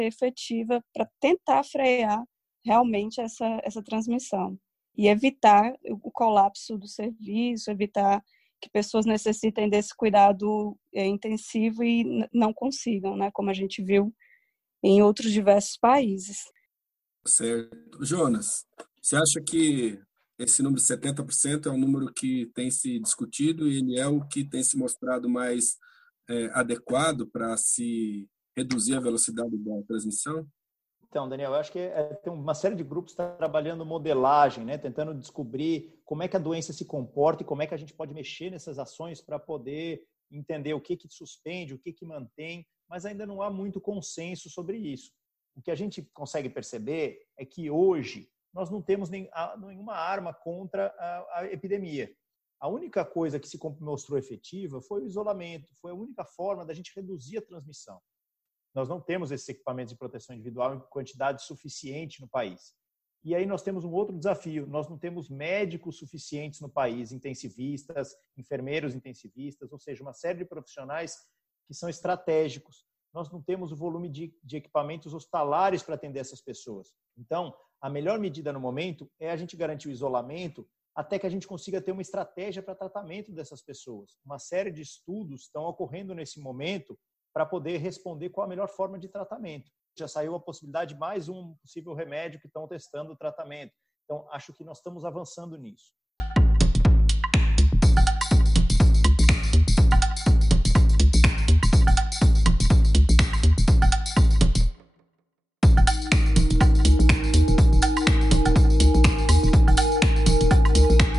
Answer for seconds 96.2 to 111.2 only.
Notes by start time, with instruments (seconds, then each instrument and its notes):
96.36 kick, high woodblock
96.61 fm bass D#1, closed hi-hat, low conga
96.75 fm bass D#1, closed hi-hat
96.85 kick
97.09 closed hi-hat
97.24 high woodblock
97.34 finger snap, kick
97.58 fm bass C#2, closed hi-hat
97.72 fm bass D#1
97.82 kick, tambourine
97.96 fm bass D#1, tambourine, low woodblock
98.07 closed hi-hat, low woodblock
98.21 tambourine, high woodblock
98.31 kick, tambourine
98.45 tambourine
98.56 fm bass D#1, closed hi-hat, low conga
98.70 fm bass D#1, closed hi-hat, tambourine
98.80 kick, tambourine
98.94 tambourine
99.04 fm bass C#2, closed hi-hat, high woodblock
99.19 fm bass A#1, tambourine
99.29 finger snap, kick, tambourine
99.43 fm bass G#1, tambourine
99.53 fm bass D#2, closed hi-hat
99.68 fm bass D#1, tambourine
99.77 kick, tambourine
99.91 fm bass D#1, tambourine, high woodblock, low woodblock
100.02 closed hi-hat, low woodblock
100.16 tambourine
100.26 kick, tambourine
100.41 tambourine
100.51 fm bass D#1, closed hi-hat, low conga
100.65 fm bass D#1, closed hi-hat, tambourine
100.75 kick, tambourine, high woodblock
100.89 tambourine
101.00 fm bass C#2, closed hi-hat
101.13 fm bass A#1, tambourine
101.24 finger snap, kick, tambourine
101.38 fm bass G#1, tambourine
101.48 fm bass D#2, closed hi-hat
101.63 fm bass D#1, tambourine, high woodblock
101.73 kick, tambourine
101.87 fm bass D#1, tambourine, low woodblock
101.97 closed hi-hat, low woodblock
102.12 tambourine
102.21 kick, tambourine
102.35 tambourine
102.46 fm bass D#1, closed hi-hat, low conga, high woodblock
102.60 fm bass D#1, closed hi-hat, tambourine
102.70 kick, tambourine
102.85 tambourine
102.95 fm bass C#2, closed hi-hat
103.09 fm bass A#1, tambourine
103.19 finger snap, kick, tambourine
103.33 fm bass G#1, tambourine, high woodblock
103.43 fm bass D#2, closed hi-hat
103.58 fm bass D#1, tambourine
103.68 kick, tambourine
103.82 fm bass D#1, tambourine, low woodblock
103.92 closed hi-hat, low woodblock
104.06 tambourine
104.17 kick, tambourine, high woodblock
104.31 tambourine
104.41 fm bass D#1, closed hi-hat, low conga
104.55 fm bass D#1, closed hi-hat, tambourine
105.63 ambient pad D#4, kick, tambourine
105.77 fm bass D#1, tambourine, low woodblock
105.87 closed hi-hat, tambourine, low woodblock
105.98 ambient pad A#4, tambourine
106.12 finger snap, kick, tambourine
106.26 tambourine
106.36 fm bass D#1, closed hi-hat, tambourine, low conga
106.50 fm bass D#1, closed hi-hat, tambourine
106.61 ambient pad G#5, kick, tambourine, high woodblock, low woodblock
106.75 tambourine
106.85 fm bass C#2, closed hi-hat, tambourine
106.99 fm bass A#1, tambourine
107.09 finger snap, kick, tambourine
107.24 fm bass G#1, tambourine
107.34 fm bass D#2, closed hi-hat, tambourine
107.48 fm bass D#1, tambourine
107.58 kick, tambourine
107.73 fm bass D#1, tambourine
107.82 closed hi-hat, tambourine, low woodblock
107.96 tambourine, high woodblock
108.07 finger snap, kick, tambourine
108.21 tambourine
108.31 fm bass D#1, closed hi-hat, tambourine, low conga
108.45 fm bass D#1, closed hi-hat, tambourine, low woodblock
108.56 kick, tambourine
108.70 tambourine
108.80 fm bass C#2, closed hi-hat, tambourine
108.94 fm bass A#1, tambourine
109.04 finger snap, kick, tambourine
109.18 fm bass G#1, tambourine
109.29 fm bass D#2, closed hi-hat, tambourine, high woodblock
109.43 fm bass D#1, tambourine
109.53 kick, tambourine
109.68 fm bass D#1, tambourine, low woodblock
109.77 closed hi-hat, tambourine, low woodblock
109.92 tambourine
110.02 finger snap, kick, tambourine
110.16 tambourine
110.26 fm bass D#1, closed hi-hat, tambourine, low conga
110.41 fm bass D#1, closed hi-hat, tambourine
110.51 kick, tambourine, low woodblock
110.65 tambourine, high woodblock
110.75 fm bass C#2, closed hi-hat, tambourine
110.90 fm bass A#1, tambourine
111.00 finger snap, kick, tambourine
111.14 fm bass G#1, tambourine